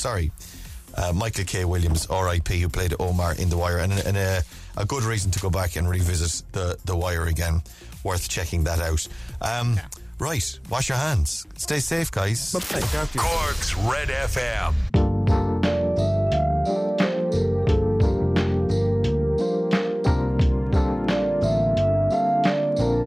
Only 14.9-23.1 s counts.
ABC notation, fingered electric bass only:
X:1
M:4/4
L:1/16
Q:"Swing 16ths" 1/4=88
K:Gm
V:1 name="Fingered electric bass" clef=bass
G,,,3 F,,,3 G,,,2 D,,2 z4 ^F,,,2 | G,,,3 F,,,3 G,,,2 D,,2 z4 C,,2- | C,,3 B,,,3 A,,,2 G,,,2 z4 B,,,2 |]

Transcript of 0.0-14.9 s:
Sorry, uh, Michael K. Williams, R.I.P., who played Omar in The Wire, and, and a, a good reason to go back and revisit the The Wire again. Worth checking that out. Um, Right, wash your hands. Stay safe, guys. Look after yourself. Cork's Red FM,